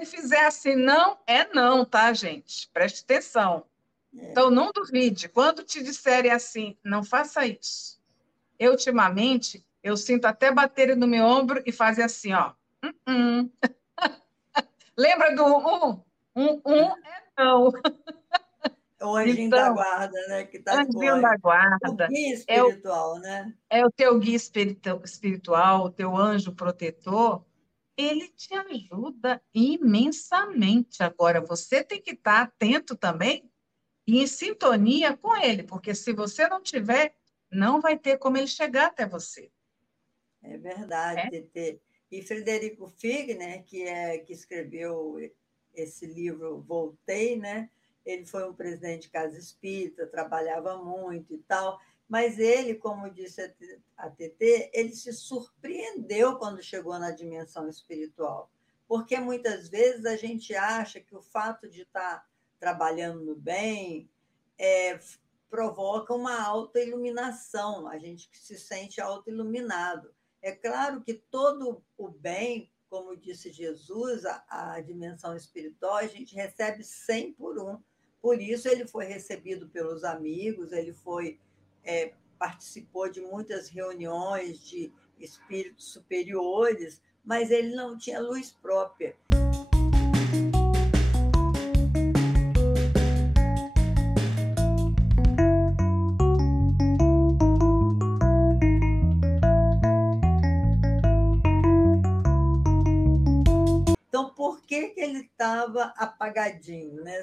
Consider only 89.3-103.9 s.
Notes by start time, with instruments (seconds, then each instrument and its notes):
89.32 fingered electric bass B1, tine electric piano C#4, kick, closed hi-hat
89.53 closed hi-hat
89.73 fingered electric bass B1, tine electric piano D#4, kick, closed hi-hat
89.93 tine electric piano C#4, kick, snare, closed hi-hat
90.13 fingered electric bass B2, snare, closed hi-hat
90.33 tine electric piano D#4, closed hi-hat
90.53 fingered electric bass B1, tine electric piano F#4, closed hi-hat
90.74 snare, closed hi-hat
90.94 fingered electric bass B1, snare, closed hi-hat
91.14 tine electric piano B3, closed hi-hat
91.34 fingered electric bass C#2, tine electric piano E4, kick, closed hi-hat
91.54 tine electric piano C#4, snare, closed hi-hat
91.75 fingered electric bass C#2, kick, closed hi-hat
91.95 tine electric piano D#4, closed hi-hat
92.15 fingered electric bass C#3, tine electric piano C#4, snare, closed hi-hat
92.35 tine electric piano C#4, kick, closed hi-hat
92.55 fingered electric bass C#2, tine electric piano B3, kick, closed hi-hat
92.75 snare, closed hi-hat
92.95 fingered electric bass C#2, tine electric piano B3, snare, closed hi-hat
93.16 closed hi-hat
93.36 fingered electric bass A1, tine electric piano C#4, kick, closed hi-hat
93.56 closed hi-hat
93.76 fingered electric bass A1, tine electric piano D#4, kick, snare, closed hi-hat
93.96 tine electric piano C#4, kick, closed hi-hat
94.16 fingered electric bass A2, snare, closed hi-hat
94.37 tine electric piano D#4, closed hi-hat
94.57 fingered electric bass A1, tine electric piano E4, closed hi-hat
94.78 closed hi-hat
94.98 fingered electric bass A1, kick
95.11 kick
95.18 tine electric piano B3
95.25 kick
95.38 fingered electric bass F#1, tine electric piano E4
95.79 fingered electric bass F#2, tine electric piano E4
96.20 fingered electric bass C#2, tine electric piano F#4
96.39 tine electric piano C#4
96.60 fingered electric bass F#1
96.80 tine electric piano C#4
97.00 fingered electric bass C#2, tine electric piano E4
97.40 fingered electric bass G#1, tine electric piano D#4
97.61 tine electric piano E4
97.81 fingered electric bass G#2
98.01 tine electric piano F#4
98.21 fingered electric bass B1, tine electric piano E4
98.62 fingered electric bass G#1, tine electric piano D#4
98.82 tine electric piano D#4
99.02 fingered electric bass E2
99.23 tine electric piano C#4
99.42 fingered electric bass A1, tine electric piano E4
99.82 fingered electric bass A2, tine electric piano E4
100.23 fingered electric bass E2, tine electric piano F#4
100.43 tine electric piano C#4
100.63 fingered electric bass A1
100.83 tine electric piano C#4
101.03 fingered electric bass G#1, tine electric piano E4
101.44 fingered electric bass F#1, tine electric piano D#4
101.64 tine electric piano E4
101.85 fingered electric bass F#2
102.05 tine electric piano F#4
102.25 fingered electric bass C#2, tine electric piano E4
102.65 fingered electric bass F#1, tine electric piano D#4
102.86 tine electric piano D#4
103.06 fingered electric bass C#2
103.26 tine electric piano C#4
103.46 fingered electric bass F#1, tine electric piano E4, kick, closed hi-hat
103.66 closed hi-hat
103.87 fingered electric bass F#2, tine electric piano E4, closed hi-hat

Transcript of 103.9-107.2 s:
Então, por que, que ele estava apagadinho? Né?